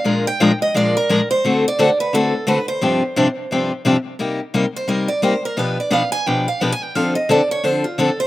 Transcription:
X:1
M:4/4
L:1/16
Q:"Swing" 1/4=174
K:Cm
V:1 name="Steel-string acoustic guitar"
f2 g4 e2 d2 B4 c2- | c2 d4 =B2 =A4 B2 c2- | c12 z4 | z6 c2 B2 d2 c2 B2 |
=B2 d2 f2 a2 g2 f2 (3g2 a2 g2 | f2 e2 d2 _d2 c2 F2 =A2 c2 |]
V:2 name="Steel-string acoustic guitar"
[B,,F,A,DFB]2 z2 [B,,F,A,DFB] z3 [B,,F,A,DFB]2 z2 [B,,F,A,DFB] z3 | [D,=A,C^F=A]2 z2 [D,A,CFA] z3 [D,A,CFA]2 z2 [D,A,CFA] z3 | [G,,C,F,CDG]2 z2 [G,,C,F,CDG] z3 [G,,C,F,CDG]2 z2 [G,,C,F,CDG] z3 | [C,G,B,EG]2 z2 [C,G,B,EG] z3 [C,G,B,EG]2 z2 [C,G,B,EG] z3 |
[=B,,F,=B,DG=B]2 z2 [B,,F,B,DGB] z3 [B,,F,B,DGB]2 z2 [B,,F,B,DGB] z3 | [D,F,CD=A]2 z2 [D,F,CDA] z3 [D,F,CDA]2 z2 [D,F,CDA] z3 |]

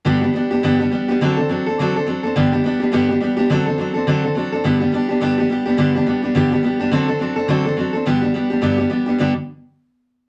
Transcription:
X:1
M:4/4
L:1/8
Q:"Swing" 1/4=211
K:G
V:1 name="Steel-string acoustic guitar"
[G,,D,G,B,DG] [G,B,DG] [G,B,DG] [G,B,DG] [G,,D,G,B,DG] [G,B,DG] [G,B,DG] [G,B,DG] | [D,F,CDA] [CDA] [F,CDA] [CDA] [D,F,CDA] [CDA] [F,CDA] [CDA] | [G,,D,G,B,DG] [G,B,DG] [G,B,DG] [G,B,DG] [G,,D,G,B,DG] [G,B,DG] [G,B,DG] [G,B,DG] | [D,F,CDA] [CDA] [F,CDA] [CDA] [D,F,CDA] [CDA] [F,CDA] [CDA] |
[G,,D,G,B,DG] [G,B,DG] [G,B,DG] [G,B,DG] [G,,D,G,B,DG] [G,B,DG] [G,B,DG] [G,B,DG] | [G,,D,G,B,DG] [G,B,DG] [G,B,DG] [G,B,DG] [G,,D,G,B,DG] [G,B,DG] [G,B,DG] [G,B,DG] | [D,F,CDA] [CDA] [F,CDA] [CDA] [D,F,CDA] [CDA] [F,CDA] [CDA] | [G,,D,G,B,DG] [G,B,DG] [G,B,DG] [G,B,DG] [G,,D,G,B,DG] [G,B,DG] [G,B,DG] [G,B,DG] |
[G,,D,G,B,DG] z6 z |]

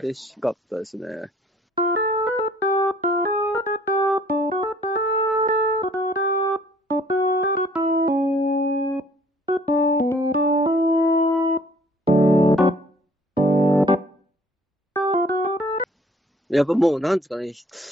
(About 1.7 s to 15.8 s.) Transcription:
X:1
M:4/4
L:1/8
Q:"Swing" 1/4=187
K:G
V:1 name="Tonewheel organ"
=F A2 B A G2 z | =F ^G2 _B G =G2 z | D F A G A3 A- | A F F G3 z2 |
D F2 G F E2 ^C- | ^C4- C z3 | F D2 B, C D2 E- | E4- E z3 |
[D,F,A,D]3 [F,CDF] z4 | [D,G,B,D]3 [G,B,DG] z4 | z2 G =F ^F G A B |]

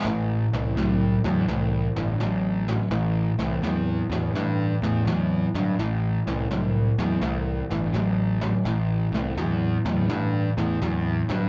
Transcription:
X:1
M:4/4
L:1/8
Q:"Swing" 1/4=84
K:Am
V:1 name="Distorted electric guitar" clef=bass
[A,,E,] [A,,E,] [A,,^F,] [A,,F,] [A,,E,] [A,,E,] [A,,F,] [A,,F,] | [A,,E,] [A,,E,] [A,,^F,] [A,,F,] [A,,E,] [A,,E,] [A,,F,] [A,,F,] | [A,,E,] [A,,E,] [A,,^F,] [A,,F,] [A,,E,] [A,,E,] [A,,F,] [A,,F,] | [A,,E,] [A,,E,] [A,,^F,] [A,,F,] [A,,E,] [A,,E,] [A,,F,] [A,,F,] |]
V:2 name="Picked electric bass" clef=bass
A,,, C,, C,, E,, C,, G,,, A,,,2 | A,,, C,, E,, E,, G,, E,, E,, G,, | A,,, C,, C,, E,, C,, G,,, A,,,2 | A,,, C,, E,, E,, G,, E,, E,, G,, |]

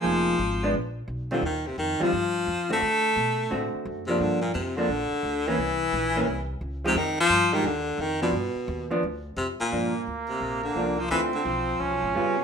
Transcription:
X:1
M:4/4
L:1/8
Q:"Swing" 1/4=174
K:Gphr
V:1 name="Trumpet"
z8 | z8 | z8 | z8 |
z8 | z8 | z8 | [K:Gm] B,8 |
C4 ^C4 |]
V:2 name="Hollow-body jazz guitar"
[F,B,EA]2 z [A,=B,D] z3 [E,G,CF] | z3 [E,G,CF] z3 [D,=A,C^F] | z4 [D,=A,C^F]3 [=F,B,D]- | [F,B,D]2 z [F,B,D] z3 [=E,B,_D] |
z3 [=E,B,_D] z3 [F,A,_EG] | z3 [F,A,EG] z3 [F,=B,D] | z3 [F,=B,D] z4 | [K:Gm] [F,B,D] z4 z [F,B,D] z |
[D,A,CF] z4 z [G,=B,^E] z |]
V:3 name="Baritone saxophone" clef=bass
F,4- F, z2 D, | E, C, E, F,4 =A,- | =A,4- A, z2 C, | D, B,, C, D,4 =E,- |
=E,4- E, z2 C, | E, F,2 E, D,2 E, =B,,- | =B,,3 z3 C, _B,,- | [K:Gm] B,,2 z C,2 D,2 F, |
=E, D, F,4 ^C, =B,, |]
V:4 name="Upright bass" clef=bass
F,,,2 A,,,2 B,,,2 =B,,,2 | E,,2 F,, z G,,2 F,,2 | D,2 =B,,2 =A,, z ^F,,2 | G,,2 F,,2 B,,, z D,,2 |
C,,2 B,,,2 C,,2 _D,,2 | F,,2 G,,2 E,,2 F,,2 | G,, z E,,2 D,,2 F,, z | [K:Gm] G,,2 D,,2 B,,,2 C,,2 |
D,,2 =B,,,2 (3^C,, B,,, ^G,,, ^E,,2 |]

